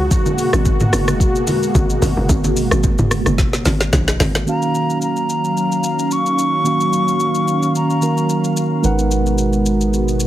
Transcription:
Already playing: F#4
0.11 B2 G#3 A#3, kick, low conga, shaker
0.26 high conga, shaker
0.38 open hi-hat, shaker
0.53 G#1, cross-stick, shaker
0.65 kick, low conga, shaker
0.80 mid tom, high conga, shaker
0.93 F#1, cross-stick, open hi-hat, shaker
1.08 cross-stick, high conga, shaker
1.20 kick, shaker
1.35 shaker
1.47 open hi-hat, high conga, shaker
1.63 shaker
1.75 G#1, kick, high conga, shaker
1.90 shaker
2.02 G#1, open hi-hat, high conga, low conga, shaker
2.17 F#1
2.29 G#1, kick, low conga, shaker
2.44 high conga, shaker
2.57 open hi-hat, shaker
2.71 G#1, cross-stick, shaker
2.83 kick, low conga, shaker
2.98 F#1, mid tom, high conga, shaker
3.11 cross-stick, open hi-hat, shaker
3.26 F#1, cross-stick, high conga, shaker
3.38 kick, snare, shaker
3.53 snare, shaker
3.65 G#1, snare, open hi-hat, high conga, shaker
3.81 snare, shaker
3.93 A#1, kick, snare, high conga, low conga, shaker
4.08 snare, shaker
4.20 G#1, snare, open hi-hat, high conga, low conga, shaker
4.35 snare
4.46 D#3 F#3 A#3 C#4 F#4 F5 A#5, shaker
4.62 shaker
4.75 shaker
4.90 shaker
5.02 A#5, shaker
5.16 shaker
5.29 shaker
5.44 shaker
5.57 shaker
5.72 shaker
5.84 shaker
5.99 shaker
6.11 C#6, shaker
6.26 shaker
6.39 shaker
6.64 D#3 A#3 C#4 F#4 F5, shaker
6.80 shaker
6.93 shaker
7.08 shaker
7.20 shaker
7.35 shaker
7.48 shaker
7.63 shaker
7.75 A#5, shaker
7.90 shaker
8.01 D#3 A#3 C#4 F#4 A#4, shaker
8.17 shaker
8.29 shaker
8.44 shaker
8.57 shaker
8.82 G#1 B2 G#3 B3 D#4 F#4 A#4 B4 F#5, shaker
8.99 shaker
9.11 shaker
9.26 shaker
9.38 shaker
9.53 shaker
9.66 shaker
9.81 shaker
9.93 shaker
10.08 shaker
10.20 shaker

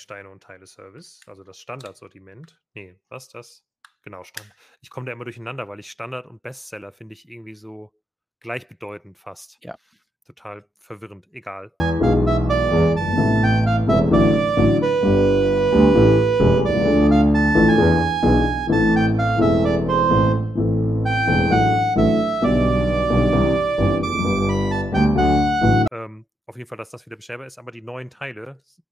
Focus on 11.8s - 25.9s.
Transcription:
Already playing: E2 E3 G#3 B3 G#4
11.99 B1 B2 E3 G#3 B3 F5
12.03 G#4
12.27 E5
12.49 D5
12.71 E2 E3 G#3 B3 G#4
12.95 G1 A5
13.01 F#1
13.07 G1
13.12 G#1 C3
13.17 A1 A2 A3 B3 E4
13.43 G5
13.66 F5
13.87 E1 E2 C3 A3 B3 E4 E5
14.11 A1 A2 D3 F#3 A3 F#4 D5
14.56 A1 A2 D3 F#3 A3 F#4
14.82 B4
15.01 G1 G2 D3 G3 B3 G4
15.72 D2 D3 G3 B3 G4
15.94 A1 A2 E3 A3 C#4 G4
16.40 E1 E2 E3 A3 C#4 G4
16.63 C2 D5
16.69 B1
16.74 C2
16.80 C#2 F3
16.84 D2 D3 A3 D4 A4
17.11 F5
17.34 A5
17.54 A1 A2 F3 A3 D4 A4
17.68 G#5
17.77 E2 E3 B3 D4 G#4
18.22 B1 B2 E3 B3 D4 G#4
18.67 A1 A2 E3 A3 C4 A4
18.72 A5
18.96 G5
19.19 F5
19.37 E1 E2 E3 A3 C4
19.41 A4 E5
19.65 D5
19.88 C5
20.10 A1 A2 E3 A3 C4 A4
20.55 A1 A2 E3 A3 C4 A4
21.05 G5
21.27 E1 E2 E3 A3 C4 A4
21.50 A1 A2 F#3 A3 D4 A4 F#5
21.95 A1 A2 F#3 A3 D4 A4 E5
22.40 B1 B2 D3 G3 B3 G4 D5
23.10 B1 B2 D3 G3 B3 G4
23.33 C2 C3 E3 G3 C4 G4
23.78 G1 G2 E3 G3 C4 G4
24.02 F1 D6
24.07 E2
24.13 F2
24.19 F#2 D3
24.24 G1 G2 G3 B3 G4
24.49 B5
24.71 A5
24.92 D2 D3 G3 B3 G4 G5
25.15 D2 D3 F#3 A3 F#4 F#5
25.61 A1 A2 D3 F#3 A3 F#4

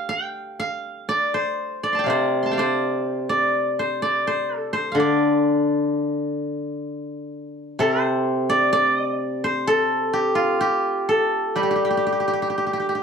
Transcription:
Already playing: G4 C5 D5 F5
0.09 G5
0.60 F5
1.09 D5
1.34 C5
1.83 D5
1.93 A5 C6
1.99 G5
2.04 C3 F5
2.08 C5 D5
2.43 A5 C6
2.51 F5 G5
2.58 C5 D5
3.29 D5
3.79 C5
4.02 D5
4.27 C5
4.57 A4
4.73 C5
4.92 D3 F5
5.00 D5
7.79 C3 A4
8.01 C5
8.50 D5
8.73 D5
9.44 C5
9.67 A4
10.13 G4
10.35 F4
10.61 G4
11.09 A4
11.56 G3 G4
11.63 G4
11.71 G4
11.76 G4
11.85 G4
11.90 G4
11.97 G4
12.06 G4
12.12 G4
12.20 G4
12.28 G4
12.33 G4
12.42 G4
12.50 G4
12.58 G4
12.67 G4
12.73 G4
12.80 G4
12.89 G4
12.95 G4

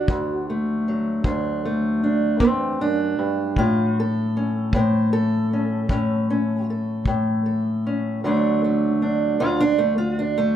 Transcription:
Already playing: D4 F#4
0.08 D2, kick
0.50 A3
0.88 F#3
1.24 D2 D4, kick
1.65 A3
2.03 D4
2.40 E2 C4, kick
2.81 F#2 D4
3.19 G2
3.56 A2 F4, kick
4.00 A4
4.37 C#4
4.73 A2 C5, kick
5.13 A4
5.53 C#4
5.89 A2 C#4, kick
6.30 C#4
6.70 A4
7.05 A2, kick
7.46 A4
7.87 C#4
8.24 D2 D3 F#3 A3 D4
8.64 A3
9.02 D4
9.40 D2 F4
9.60 D4
9.78 A3
9.98 F4
10.19 D4
10.38 A3

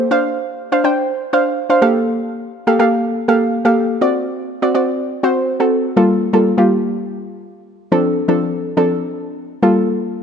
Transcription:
0.11 D4 C5 F5
0.72 D4 C5 F5
0.84 D4 C5 G5
1.33 D4 C5 F5
1.70 D4 C5 F5
1.82 A#3 G4 A4 F5
2.67 A#3 G4 A4 F5
2.79 A#3 G4 A4 F5
3.28 A#3 G4 A4 F5
3.65 A#3 G4 A4 F5
4.01 C4 F#4 D5
4.62 C4 F#4 D5
4.75 C4 F#4 D5
5.23 C4 F#4 C5
5.60 C4 F#4 A4
5.96 G3 A#3 F4 A4
6.33 G3 A#3 F4 A4
6.58 G3 A#3 F4 G4
7.92 F3 C4 D4 A4
8.28 F3 C4 D4 A4
8.77 F3 C4 D4 A4
9.62 G3 A#3 F4 A4

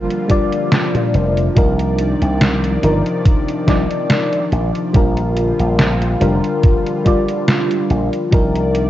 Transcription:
Already playing: D3 F3 G3 A#3 D4 F4 A#4
0.10 closed hi-hat
0.28 G3 D4 F4 D5, kick, closed hi-hat
0.52 closed hi-hat
0.72 snare, closed hi-hat
0.95 A#2, closed hi-hat
1.14 F1, closed hi-hat
1.37 closed hi-hat
1.55 C2 C3 D#3 F3 D4 D#4 A#4 D5, kick, closed hi-hat
1.79 closed hi-hat
1.98 closed hi-hat
2.22 C2, closed hi-hat
2.41 snare, closed hi-hat
2.64 closed hi-hat
2.82 G1 F3 D4 D#4 A#4, closed hi-hat
3.06 closed hi-hat
3.25 kick, closed hi-hat
3.48 closed hi-hat
3.66 C2 F3 D4 D#4 D5, kick, snare, closed hi-hat
3.91 closed hi-hat
4.10 snare, closed hi-hat
4.33 closed hi-hat
4.52 A#1, closed hi-hat
4.75 closed hi-hat
4.93 A#1 D3 G3 D4 F4 A#4, kick, closed hi-hat
5.17 closed hi-hat
5.37 closed hi-hat
5.59 A#1, closed hi-hat
5.79 snare, closed hi-hat
6.02 closed hi-hat
6.20 F1 G3 D4 F4 A#4, closed hi-hat
6.44 closed hi-hat
6.63 kick, closed hi-hat
6.86 closed hi-hat
7.04 G3 D4 F4 D5, kick, closed hi-hat
7.29 closed hi-hat
7.48 snare, closed hi-hat
7.71 closed hi-hat
7.90 A#1, closed hi-hat
8.13 closed hi-hat
8.31 C2 C3 D#3 F3 A#3 D4 D#4 A#4 D5, kick, closed hi-hat
8.55 closed hi-hat
8.75 closed hi-hat

